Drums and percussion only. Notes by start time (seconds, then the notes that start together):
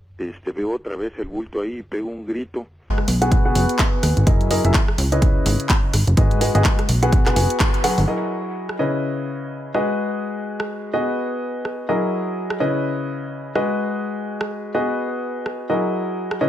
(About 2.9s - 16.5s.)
2.98 cross-stick
3.08 open hi-hat
3.22 closed hi-hat
3.32 kick, closed hi-hat
3.55 open hi-hat
3.69 closed hi-hat
3.79 kick, clap, closed hi-hat
4.03 cross-stick, open hi-hat
4.17 closed hi-hat
4.27 kick, closed hi-hat
4.41 closed hi-hat
4.51 open hi-hat
4.65 closed hi-hat
4.74 kick, clap, closed hi-hat
4.88 cross-stick
4.98 open hi-hat
5.12 closed hi-hat
5.22 kick, closed hi-hat
5.46 open hi-hat
5.60 closed hi-hat
5.69 kick, clap, closed hi-hat
5.93 cross-stick, open hi-hat
6.07 closed hi-hat
6.17 kick, closed hi-hat
6.31 closed hi-hat
6.41 open hi-hat
6.55 closed hi-hat
6.65 kick, clap, closed hi-hat
6.79 cross-stick, closed hi-hat
6.89 open hi-hat
7.03 closed hi-hat
7.12 kick, closed hi-hat
7.26 cross-stick, clap, closed hi-hat
7.36 open hi-hat
7.50 closed hi-hat
7.60 kick, clap, closed hi-hat
7.74 closed hi-hat
7.84 cross-stick, open hi-hat
7.98 open hi-hat
8.69 cross-stick
9.74 cross-stick
10.60 cross-stick
11.65 cross-stick
12.50 cross-stick
13.55 cross-stick
14.41 cross-stick
15.46 cross-stick
16.31 cross-stick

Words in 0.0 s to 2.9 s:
este, veo otra vez el bulto ahí y pego un grito.